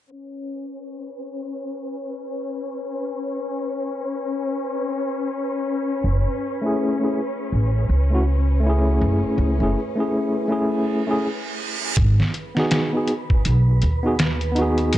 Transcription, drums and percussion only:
11.97 kick loud
11.97 closed hi-hat medium
12.20 snare soft
12.34 closed hi-hat medium
12.57 snare soft
12.71 snare loud
12.71 closed hi-hat medium
13.08 closed hi-hat medium
13.30 kick medium
13.45 closed hi-hat medium
13.82 closed hi-hat medium
14.19 snare loud
14.19 closed hi-hat medium
14.41 closed hi-hat soft
14.56 closed hi-hat medium
14.78 closed hi-hat soft
14.93 closed hi-hat medium

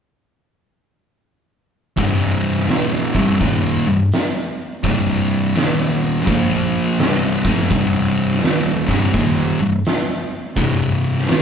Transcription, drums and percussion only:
1.97 kick loud
1.97 open hi-hat soft
2.58 snare soft
2.69 snare loud
2.69 open hi-hat medium
3.15 kick loud
3.41 kick loud
3.41 open hi-hat medium
4.12 snare loud
4.12 open hi-hat medium
4.84 kick loud
4.84 open hi-hat soft
5.56 snare loud
5.56 open hi-hat medium
6.27 kick loud
6.27 open hi-hat soft
6.99 snare loud
6.99 open hi-hat soft
7.45 kick loud
7.59 snare soft
7.71 kick loud
7.71 open hi-hat soft
8.32 snare soft
8.43 snare loud
8.43 open hi-hat medium
8.88 kick medium
9.14 kick loud
9.14 open hi-hat medium
9.85 snare loud
9.85 open hi-hat medium
10.57 kick loud
10.57 open hi-hat medium
11.17 snare soft
11.28 snare loud
11.28 open hi-hat medium

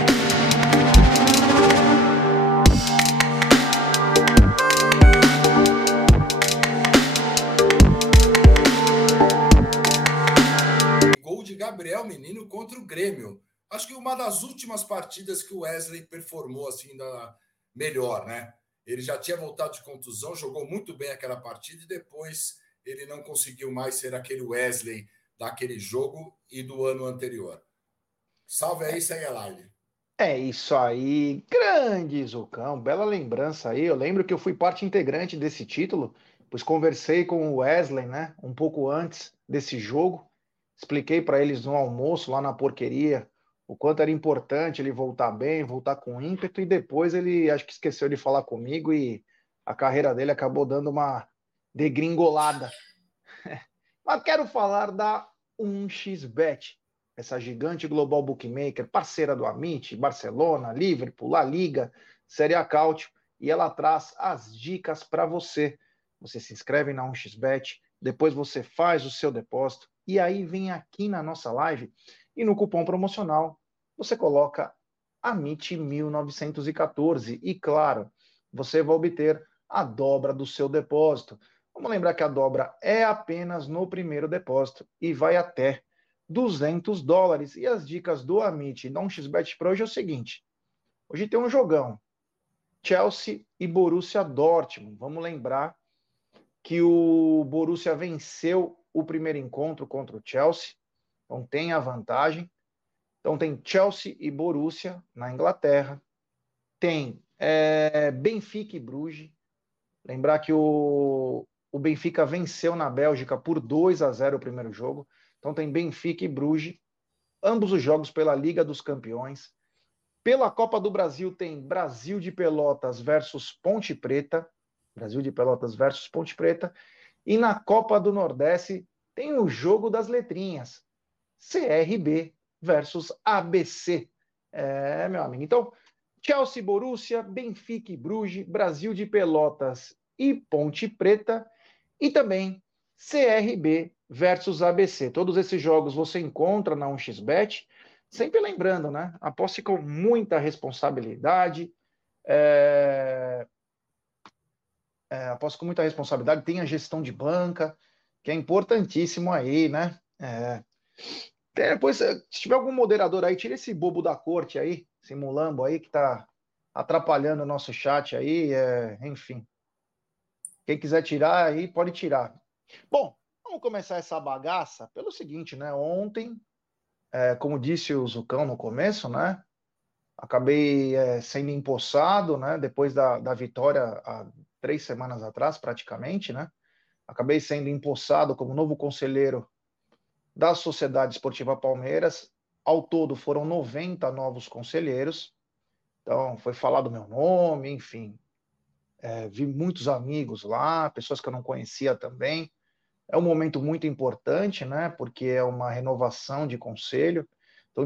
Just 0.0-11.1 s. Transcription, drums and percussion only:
0.09 snare loud
0.09 closed hi-hat medium
0.30 closed hi-hat medium
0.51 closed hi-hat medium
0.63 finger snap medium
0.73 finger snap soft
0.73 closed hi-hat medium
0.94 closed hi-hat medium
1.16 closed hi-hat medium
1.27 closed hi-hat soft
1.30 closed hi-hat medium
1.34 closed hi-hat medium
1.37 closed hi-hat medium
1.70 finger snap medium
2.66 kick loud
2.66 closed hi-hat medium
2.66 crash loud
2.87 closed hi-hat medium
2.99 finger snap medium
2.99 closed hi-hat medium
3.01 closed hi-hat medium
3.05 closed hi-hat medium
3.09 closed hi-hat medium
3.20 finger snap medium
3.42 finger snap medium
3.51 snare loud
3.51 closed hi-hat medium
3.73 closed hi-hat medium
3.94 closed hi-hat medium
4.16 closed hi-hat medium
4.28 finger snap medium
4.37 kick loud
4.37 closed hi-hat medium
4.59 closed hi-hat medium
4.70 finger snap medium
4.70 closed hi-hat medium
4.73 closed hi-hat medium
4.77 closed hi-hat medium
4.80 closed hi-hat medium
4.92 finger snap medium
5.01 kick loud
5.13 finger snap medium
5.23 snare loud
5.23 closed hi-hat medium
5.44 closed hi-hat medium
5.66 closed hi-hat medium
5.87 closed hi-hat medium
6.08 kick loud
6.08 closed hi-hat medium
6.30 closed hi-hat medium
6.42 finger snap medium
6.42 closed hi-hat soft
6.44 closed hi-hat medium
6.48 closed hi-hat medium
6.51 closed hi-hat medium
6.63 finger snap medium
6.85 finger snap medium
6.94 snare loud
6.94 closed hi-hat medium
7.16 closed hi-hat medium
7.37 closed hi-hat medium
7.59 closed hi-hat medium
7.70 finger snap medium
7.80 kick loud
7.80 closed hi-hat medium
8.01 closed hi-hat medium
8.13 finger snap medium
8.13 kick medium
8.13 closed hi-hat soft
8.16 closed hi-hat medium
8.20 closed hi-hat medium
8.23 closed hi-hat medium
8.35 finger snap medium
8.44 kick loud
8.56 finger snap medium
8.66 snare loud
8.66 closed hi-hat medium
8.87 closed hi-hat medium
9.09 closed hi-hat medium
9.30 closed hi-hat medium
9.51 kick loud
9.51 closed hi-hat medium
9.73 closed hi-hat medium
9.85 finger snap medium
9.85 closed hi-hat soft
9.87 closed hi-hat medium
9.91 closed hi-hat medium
9.94 closed hi-hat medium
10.06 finger snap medium
10.27 finger snap medium
10.37 snare loud
10.37 closed hi-hat medium
10.59 closed hi-hat medium
10.80 closed hi-hat medium
11.01 closed hi-hat soft

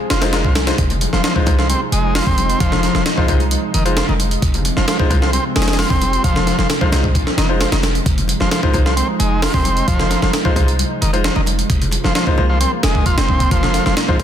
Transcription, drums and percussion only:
0.10 snare loud
0.10 closed hi-hat medium
0.22 snare loud
0.22 closed hi-hat medium
0.33 snare loud
0.33 closed hi-hat medium
0.45 kick medium
0.55 snare loud
0.55 closed hi-hat medium
0.55 high conga medium
0.67 snare loud
0.67 closed hi-hat medium
0.78 kick loud
0.78 closed hi-hat medium
0.90 closed hi-hat soft
0.90 low conga medium
1.01 closed hi-hat medium
1.01 muted conga medium
1.13 snare soft
1.13 high conga medium
1.24 snare loud
1.24 closed hi-hat medium
1.36 kick medium
1.46 kick medium
1.46 closed hi-hat medium
1.46 muted conga medium
1.46 low conga medium
1.59 snare soft
1.69 closed hi-hat medium
1.69 high conga medium
1.92 closed hi-hat medium
2.15 snare loud
2.15 open hi-hat medium
2.27 kick medium
2.38 closed hi-hat medium
2.38 high conga medium
2.50 closed hi-hat soft
2.60 kick loud
2.60 closed hi-hat medium
2.72 snare medium
2.72 low conga medium
2.83 snare soft
2.83 closed hi-hat medium
2.95 snare soft
2.95 high conga medium
3.06 snare loud
3.06 closed hi-hat medium
3.18 kick medium
3.28 kick medium
3.28 closed hi-hat medium
3.28 muted conga medium
3.28 low conga medium
3.40 closed hi-hat soft
3.51 closed hi-hat medium
3.51 high conga medium
3.74 closed hi-hat medium
3.86 closed hi-hat soft
3.97 snare loud
3.97 closed hi-hat medium
4.09 muted conga medium
4.19 closed hi-hat medium
4.19 high conga medium
4.31 closed hi-hat soft
4.42 kick loud
4.42 closed hi-hat medium
4.54 closed hi-hat soft
4.54 low conga medium
4.65 closed hi-hat medium
4.65 muted conga medium
4.77 snare soft
4.77 high conga medium
4.88 snare loud
4.88 closed hi-hat medium
5.00 kick loud
5.10 kick medium
5.10 closed hi-hat medium
5.10 muted conga medium
5.10 low conga medium
5.22 snare soft
5.33 closed hi-hat medium
5.33 high conga medium
5.56 snare medium
5.56 closed hi-hat medium
5.62 snare medium
5.62 closed hi-hat medium
5.68 snare medium
5.68 closed hi-hat medium
5.73 snare medium
5.73 closed hi-hat medium
5.79 snare loud
5.79 open hi-hat medium
5.90 kick medium
6.02 closed hi-hat medium
6.02 high conga medium
6.13 closed hi-hat soft
6.24 kick loud
6.24 closed hi-hat medium
6.36 snare medium
6.36 low conga medium
6.47 snare soft
6.47 closed hi-hat medium
6.59 snare soft
6.59 high conga medium
6.70 snare loud
6.70 closed hi-hat medium
6.81 kick medium
6.92 snare loud
6.92 closed hi-hat medium
6.92 muted conga medium
6.92 low conga medium
7.04 kick medium
7.15 kick medium
7.15 closed hi-hat medium
7.15 high conga medium
7.27 snare soft
7.38 snare loud
7.38 closed hi-hat medium
7.61 snare loud
7.61 closed hi-hat medium
7.72 snare loud
7.72 closed hi-hat medium
7.72 muted conga soft
7.83 snare medium
7.83 closed hi-hat medium
7.83 high conga medium
7.95 closed hi-hat soft
8.06 kick loud
8.06 closed hi-hat medium
8.18 closed hi-hat soft
8.18 low conga medium
8.28 closed hi-hat medium
8.28 muted conga medium
8.40 snare soft
8.40 high conga medium
8.51 snare loud
8.51 closed hi-hat medium
8.63 kick medium
8.73 kick medium
8.73 closed hi-hat medium
8.73 muted conga medium
8.73 low conga medium
8.86 snare soft
8.97 closed hi-hat medium
8.97 high conga medium
9.20 closed hi-hat medium
9.42 snare loud
9.42 open hi-hat medium
9.54 kick medium
9.65 closed hi-hat medium
9.65 high conga loud
9.77 closed hi-hat soft
9.88 kick loud
9.88 closed hi-hat medium
10.00 snare medium
10.00 low conga medium
10.11 snare soft
10.11 closed hi-hat medium
10.22 snare soft
10.22 high conga medium
10.33 snare loud
10.33 closed hi-hat medium
10.45 kick medium
10.56 kick medium
10.56 closed hi-hat medium
10.56 muted conga medium
10.56 low conga medium
10.68 closed hi-hat soft
10.79 closed hi-hat medium
10.79 high conga medium
11.02 closed hi-hat medium
11.14 closed hi-hat soft
11.24 snare loud
11.24 closed hi-hat medium
11.36 muted conga medium
11.46 closed hi-hat medium
11.46 high conga medium
11.59 closed hi-hat soft
11.70 kick loud
11.70 closed hi-hat medium
11.82 closed hi-hat soft
11.82 low conga medium
11.91 closed hi-hat medium
11.91 muted conga medium
12.04 snare soft
12.04 high conga medium
12.15 snare loud
12.15 closed hi-hat medium
12.27 kick medium
12.38 muted conga medium
12.38 low conga medium
12.60 closed hi-hat medium
12.60 high conga medium
12.83 snare loud
12.83 closed hi-hat medium
12.95 kick medium
13.06 kick medium
13.06 closed hi-hat medium
13.18 snare loud
13.18 closed hi-hat medium
13.28 kick medium
13.28 high conga medium
13.40 kick medium
13.40 closed hi-hat medium
13.51 kick loud
13.51 closed hi-hat medium
13.63 snare medium
13.63 low conga medium
13.74 snare soft
13.74 closed hi-hat medium
13.86 snare soft
13.86 high conga medium
13.97 snare loud
13.97 closed hi-hat medium
14.09 kick loud
14.19 kick medium
14.19 closed hi-hat medium
14.19 muted conga medium
14.19 low conga medium

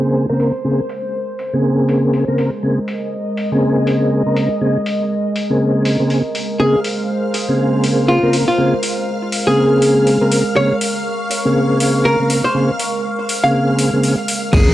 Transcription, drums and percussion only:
0.40 open hi-hat medium
0.89 open hi-hat loud
1.39 open hi-hat medium
1.89 open hi-hat loud
2.13 open hi-hat medium
2.38 open hi-hat loud
2.88 open hi-hat loud
3.37 open hi-hat loud
3.87 open hi-hat loud
4.37 open hi-hat loud
4.86 open hi-hat loud
5.36 open hi-hat loud
5.85 open hi-hat loud
6.10 open hi-hat medium
6.35 open hi-hat medium
6.84 open hi-hat loud
7.34 open hi-hat loud
7.84 open hi-hat loud
8.33 open hi-hat medium
8.83 open hi-hat loud
9.32 open hi-hat medium
9.82 open hi-hat loud
10.07 open hi-hat medium
10.32 open hi-hat loud
10.81 open hi-hat loud
11.31 open hi-hat medium
11.80 open hi-hat loud
12.30 open hi-hat medium
12.79 open hi-hat medium
13.29 open hi-hat medium
13.79 open hi-hat loud
14.03 open hi-hat medium
14.28 open hi-hat medium
14.53 kick loud
14.53 closed hi-hat medium
14.53 crash loud
14.53 tambourine soft

